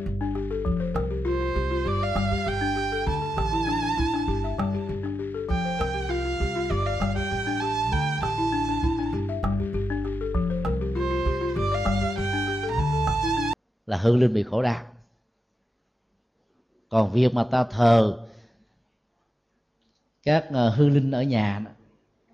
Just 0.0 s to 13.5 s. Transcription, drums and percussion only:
0, 0, Header, 1, 2, 480
1, 0, Start_track
1, 0, Tempo, 605449
1, 518, Time_signature, 4, 2, 24, 8
1, 10729, End_track
2, 0, Start_track
2, 0, Title_t, "Calabash"
2, 280, Note_on_c, 9, 38, 22
2, 360, Note_off_c, 9, 38, 0
2, 525, Note_on_c, 9, 36, 59
2, 605, Note_off_c, 9, 36, 0
2, 760, Note_on_c, 9, 38, 55
2, 840, Note_off_c, 9, 38, 0
2, 1236, Note_on_c, 9, 36, 58
2, 1315, Note_off_c, 9, 36, 0
2, 1714, Note_on_c, 9, 38, 55
2, 1793, Note_off_c, 9, 38, 0
2, 1838, Note_on_c, 9, 36, 47
2, 1917, Note_off_c, 9, 36, 0
2, 2197, Note_on_c, 9, 38, 20
2, 2276, Note_off_c, 9, 38, 0
2, 2435, Note_on_c, 9, 36, 60
2, 2435, Note_on_c, 9, 38, 19
2, 2515, Note_off_c, 9, 36, 0
2, 2515, Note_off_c, 9, 38, 0
2, 2680, Note_on_c, 9, 38, 60
2, 2759, Note_off_c, 9, 38, 0
2, 2807, Note_on_c, 9, 38, 20
2, 2887, Note_off_c, 9, 38, 0
2, 2923, Note_on_c, 9, 38, 20
2, 3002, Note_off_c, 9, 38, 0
2, 3166, Note_on_c, 9, 36, 60
2, 3245, Note_off_c, 9, 36, 0
2, 3294, Note_on_c, 9, 38, 19
2, 3374, Note_off_c, 9, 38, 0
2, 3531, Note_on_c, 9, 38, 20
2, 3610, Note_off_c, 9, 38, 0
2, 3643, Note_on_c, 9, 38, 62
2, 3722, Note_off_c, 9, 38, 0
2, 4009, Note_on_c, 9, 38, 19
2, 4088, Note_off_c, 9, 38, 0
2, 4364, Note_on_c, 9, 36, 68
2, 4443, Note_off_c, 9, 36, 0
2, 4606, Note_on_c, 9, 38, 63
2, 4686, Note_off_c, 9, 38, 0
2, 5085, Note_on_c, 9, 36, 60
2, 5165, Note_off_c, 9, 36, 0
2, 5563, Note_on_c, 9, 38, 59
2, 5642, Note_off_c, 9, 38, 0
2, 5691, Note_on_c, 9, 36, 46
2, 5771, Note_off_c, 9, 36, 0
2, 6053, Note_on_c, 9, 38, 22
2, 6132, Note_off_c, 9, 38, 0
2, 6286, Note_on_c, 9, 36, 57
2, 6365, Note_off_c, 9, 36, 0
2, 6525, Note_on_c, 9, 38, 57
2, 6605, Note_off_c, 9, 38, 0
2, 7006, Note_on_c, 9, 36, 64
2, 7086, Note_off_c, 9, 36, 0
2, 7484, Note_on_c, 9, 38, 60
2, 7563, Note_off_c, 9, 38, 0
2, 7610, Note_on_c, 9, 36, 46
2, 7689, Note_off_c, 9, 36, 0
2, 7964, Note_on_c, 9, 38, 21
2, 8044, Note_off_c, 9, 38, 0
2, 8202, Note_on_c, 9, 36, 58
2, 8281, Note_off_c, 9, 36, 0
2, 8442, Note_on_c, 9, 38, 58
2, 8521, Note_off_c, 9, 38, 0
2, 8924, Note_on_c, 9, 36, 60
2, 9004, Note_off_c, 9, 36, 0
2, 9403, Note_on_c, 9, 38, 57
2, 9482, Note_off_c, 9, 38, 0
2, 9527, Note_on_c, 9, 36, 44
2, 9606, Note_off_c, 9, 36, 0
2, 9886, Note_on_c, 9, 38, 20
2, 9965, Note_off_c, 9, 38, 0
2, 10131, Note_on_c, 9, 36, 58
2, 10210, Note_off_c, 9, 36, 0
2, 10365, Note_on_c, 9, 38, 60
2, 10444, Note_off_c, 9, 38, 0
2, 10729, End_track
0, 0, End_of_file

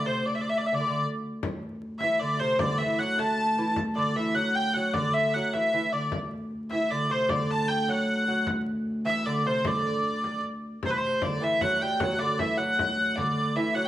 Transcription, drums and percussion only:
0, 0, Header, 1, 2, 480
1, 0, Start_track
1, 0, Tempo, 391901
1, 296, Time_signature, 6, 3, 24, 8
1, 16989, End_track
2, 0, Start_track
2, 0, Title_t, "Frame drum"
2, 1750, Note_on_c, 9, 64, 88
2, 1872, Note_off_c, 9, 64, 0
2, 1993, Note_on_c, 9, 64, 24
2, 2115, Note_off_c, 9, 64, 0
2, 2225, Note_on_c, 9, 64, 28
2, 2347, Note_off_c, 9, 64, 0
2, 2455, Note_on_c, 9, 64, 68
2, 2577, Note_off_c, 9, 64, 0
2, 2699, Note_on_c, 9, 64, 25
2, 2822, Note_off_c, 9, 64, 0
2, 2942, Note_on_c, 9, 64, 29
2, 3064, Note_off_c, 9, 64, 0
2, 3174, Note_on_c, 9, 64, 101
2, 3297, Note_off_c, 9, 64, 0
2, 3407, Note_on_c, 9, 64, 30
2, 3530, Note_off_c, 9, 64, 0
2, 3658, Note_on_c, 9, 64, 28
2, 3781, Note_off_c, 9, 64, 0
2, 3892, Note_on_c, 9, 64, 63
2, 4015, Note_off_c, 9, 64, 0
2, 4133, Note_on_c, 9, 64, 22
2, 4255, Note_off_c, 9, 64, 0
2, 4370, Note_on_c, 9, 64, 24
2, 4493, Note_off_c, 9, 64, 0
2, 4609, Note_on_c, 9, 64, 75
2, 4732, Note_off_c, 9, 64, 0
2, 4847, Note_on_c, 9, 64, 22
2, 4969, Note_off_c, 9, 64, 0
2, 5095, Note_on_c, 9, 64, 22
2, 5218, Note_off_c, 9, 64, 0
2, 5334, Note_on_c, 9, 64, 55
2, 5457, Note_off_c, 9, 64, 0
2, 5574, Note_on_c, 9, 64, 20
2, 5697, Note_off_c, 9, 64, 0
2, 5808, Note_on_c, 9, 64, 23
2, 5930, Note_off_c, 9, 64, 0
2, 6050, Note_on_c, 9, 64, 76
2, 6172, Note_off_c, 9, 64, 0
2, 6781, Note_on_c, 9, 64, 56
2, 6904, Note_off_c, 9, 64, 0
2, 7024, Note_on_c, 9, 64, 22
2, 7146, Note_off_c, 9, 64, 0
2, 7493, Note_on_c, 9, 64, 81
2, 7616, Note_off_c, 9, 64, 0
2, 7734, Note_on_c, 9, 64, 28
2, 7857, Note_off_c, 9, 64, 0
2, 7971, Note_on_c, 9, 64, 24
2, 8094, Note_off_c, 9, 64, 0
2, 8213, Note_on_c, 9, 64, 58
2, 8336, Note_off_c, 9, 64, 0
2, 8457, Note_on_c, 9, 64, 24
2, 8580, Note_off_c, 9, 64, 0
2, 8697, Note_on_c, 9, 64, 23
2, 8819, Note_off_c, 9, 64, 0
2, 8929, Note_on_c, 9, 64, 75
2, 9052, Note_off_c, 9, 64, 0
2, 9163, Note_on_c, 9, 64, 26
2, 9286, Note_off_c, 9, 64, 0
2, 9398, Note_on_c, 9, 64, 22
2, 9521, Note_off_c, 9, 64, 0
2, 9655, Note_on_c, 9, 64, 52
2, 9777, Note_off_c, 9, 64, 0
2, 10131, Note_on_c, 9, 64, 23
2, 10254, Note_off_c, 9, 64, 0
2, 10370, Note_on_c, 9, 64, 72
2, 10493, Note_off_c, 9, 64, 0
2, 10614, Note_on_c, 9, 64, 24
2, 10737, Note_off_c, 9, 64, 0
2, 10866, Note_on_c, 9, 64, 24
2, 10988, Note_off_c, 9, 64, 0
2, 11099, Note_on_c, 9, 64, 55
2, 11221, Note_off_c, 9, 64, 0
2, 11340, Note_on_c, 9, 64, 22
2, 11463, Note_off_c, 9, 64, 0
2, 11582, Note_on_c, 9, 64, 26
2, 11704, Note_off_c, 9, 64, 0
2, 11815, Note_on_c, 9, 64, 88
2, 11937, Note_off_c, 9, 64, 0
2, 12301, Note_on_c, 9, 64, 24
2, 12424, Note_off_c, 9, 64, 0
2, 12543, Note_on_c, 9, 64, 60
2, 12665, Note_off_c, 9, 64, 0
2, 12785, Note_on_c, 9, 64, 24
2, 12907, Note_off_c, 9, 64, 0
2, 13260, Note_on_c, 9, 64, 80
2, 13383, Note_off_c, 9, 64, 0
2, 13497, Note_on_c, 9, 64, 27
2, 13620, Note_off_c, 9, 64, 0
2, 13738, Note_on_c, 9, 64, 77
2, 13861, Note_off_c, 9, 64, 0
2, 14220, Note_on_c, 9, 64, 79
2, 14343, Note_off_c, 9, 64, 0
2, 14466, Note_on_c, 9, 64, 29
2, 14589, Note_off_c, 9, 64, 0
2, 14697, Note_on_c, 9, 64, 96
2, 14819, Note_off_c, 9, 64, 0
2, 14938, Note_on_c, 9, 64, 28
2, 15060, Note_off_c, 9, 64, 0
2, 15174, Note_on_c, 9, 64, 78
2, 15297, Note_off_c, 9, 64, 0
2, 15665, Note_on_c, 9, 64, 80
2, 15788, Note_off_c, 9, 64, 0
2, 15905, Note_on_c, 9, 64, 23
2, 16027, Note_off_c, 9, 64, 0
2, 16138, Note_on_c, 9, 64, 71
2, 16261, Note_off_c, 9, 64, 0
2, 16989, End_track
0, 0, End_of_file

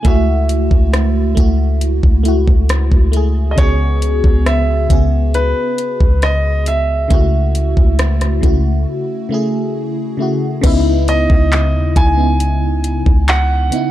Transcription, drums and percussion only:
0, 0, Header, 1, 2, 480
1, 0, Start_track
1, 0, Key_signature, 4, "minor"
1, 0, Tempo, 882353
1, 27, Time_signature, 4, 2, 24, 8
1, 7564, End_track
2, 0, Start_track
2, 0, Title_t, "Drums"
2, 26, Note_on_c, 9, 42, 69
2, 27, Note_on_c, 9, 36, 109
2, 80, Note_off_c, 9, 42, 0
2, 81, Note_off_c, 9, 36, 0
2, 268, Note_on_c, 9, 42, 66
2, 322, Note_off_c, 9, 42, 0
2, 387, Note_on_c, 9, 36, 91
2, 441, Note_off_c, 9, 36, 0
2, 509, Note_on_c, 9, 37, 111
2, 509, Note_on_c, 9, 42, 66
2, 563, Note_off_c, 9, 37, 0
2, 563, Note_off_c, 9, 42, 0
2, 746, Note_on_c, 9, 36, 85
2, 746, Note_on_c, 9, 42, 65
2, 801, Note_off_c, 9, 36, 0
2, 801, Note_off_c, 9, 42, 0
2, 986, Note_on_c, 9, 42, 74
2, 1041, Note_off_c, 9, 42, 0
2, 1106, Note_on_c, 9, 36, 88
2, 1161, Note_off_c, 9, 36, 0
2, 1225, Note_on_c, 9, 42, 55
2, 1279, Note_off_c, 9, 42, 0
2, 1347, Note_on_c, 9, 36, 87
2, 1401, Note_off_c, 9, 36, 0
2, 1465, Note_on_c, 9, 42, 68
2, 1469, Note_on_c, 9, 37, 115
2, 1520, Note_off_c, 9, 42, 0
2, 1523, Note_off_c, 9, 37, 0
2, 1586, Note_on_c, 9, 36, 89
2, 1641, Note_off_c, 9, 36, 0
2, 1704, Note_on_c, 9, 42, 71
2, 1759, Note_off_c, 9, 42, 0
2, 1946, Note_on_c, 9, 36, 113
2, 1946, Note_on_c, 9, 42, 70
2, 2000, Note_off_c, 9, 42, 0
2, 2001, Note_off_c, 9, 36, 0
2, 2187, Note_on_c, 9, 42, 66
2, 2242, Note_off_c, 9, 42, 0
2, 2306, Note_on_c, 9, 36, 94
2, 2361, Note_off_c, 9, 36, 0
2, 2428, Note_on_c, 9, 37, 116
2, 2429, Note_on_c, 9, 42, 67
2, 2483, Note_off_c, 9, 37, 0
2, 2483, Note_off_c, 9, 42, 0
2, 2666, Note_on_c, 9, 36, 86
2, 2666, Note_on_c, 9, 42, 68
2, 2721, Note_off_c, 9, 36, 0
2, 2721, Note_off_c, 9, 42, 0
2, 2907, Note_on_c, 9, 42, 74
2, 2961, Note_off_c, 9, 42, 0
2, 3146, Note_on_c, 9, 42, 57
2, 3200, Note_off_c, 9, 42, 0
2, 3267, Note_on_c, 9, 36, 88
2, 3321, Note_off_c, 9, 36, 0
2, 3385, Note_on_c, 9, 42, 70
2, 3388, Note_on_c, 9, 37, 112
2, 3439, Note_off_c, 9, 42, 0
2, 3443, Note_off_c, 9, 37, 0
2, 3625, Note_on_c, 9, 42, 72
2, 3679, Note_off_c, 9, 42, 0
2, 3865, Note_on_c, 9, 42, 68
2, 3866, Note_on_c, 9, 36, 113
2, 3919, Note_off_c, 9, 42, 0
2, 3921, Note_off_c, 9, 36, 0
2, 4107, Note_on_c, 9, 42, 65
2, 4161, Note_off_c, 9, 42, 0
2, 4227, Note_on_c, 9, 36, 93
2, 4281, Note_off_c, 9, 36, 0
2, 4345, Note_on_c, 9, 42, 57
2, 4348, Note_on_c, 9, 37, 114
2, 4400, Note_off_c, 9, 42, 0
2, 4403, Note_off_c, 9, 37, 0
2, 4467, Note_on_c, 9, 42, 56
2, 4469, Note_on_c, 9, 37, 66
2, 4521, Note_off_c, 9, 42, 0
2, 4524, Note_off_c, 9, 37, 0
2, 4587, Note_on_c, 9, 36, 85
2, 4587, Note_on_c, 9, 42, 68
2, 4641, Note_off_c, 9, 36, 0
2, 4641, Note_off_c, 9, 42, 0
2, 5786, Note_on_c, 9, 42, 70
2, 5786, Note_on_c, 9, 49, 98
2, 5787, Note_on_c, 9, 36, 111
2, 5840, Note_off_c, 9, 42, 0
2, 5841, Note_off_c, 9, 36, 0
2, 5841, Note_off_c, 9, 49, 0
2, 6028, Note_on_c, 9, 42, 73
2, 6082, Note_off_c, 9, 42, 0
2, 6146, Note_on_c, 9, 36, 97
2, 6201, Note_off_c, 9, 36, 0
2, 6270, Note_on_c, 9, 39, 109
2, 6270, Note_on_c, 9, 42, 68
2, 6324, Note_off_c, 9, 39, 0
2, 6324, Note_off_c, 9, 42, 0
2, 6507, Note_on_c, 9, 36, 96
2, 6507, Note_on_c, 9, 42, 66
2, 6561, Note_off_c, 9, 36, 0
2, 6561, Note_off_c, 9, 42, 0
2, 6747, Note_on_c, 9, 42, 72
2, 6801, Note_off_c, 9, 42, 0
2, 6985, Note_on_c, 9, 42, 56
2, 7040, Note_off_c, 9, 42, 0
2, 7106, Note_on_c, 9, 36, 95
2, 7161, Note_off_c, 9, 36, 0
2, 7224, Note_on_c, 9, 42, 73
2, 7228, Note_on_c, 9, 39, 115
2, 7279, Note_off_c, 9, 42, 0
2, 7282, Note_off_c, 9, 39, 0
2, 7464, Note_on_c, 9, 42, 70
2, 7519, Note_off_c, 9, 42, 0
2, 7564, End_track
0, 0, End_of_file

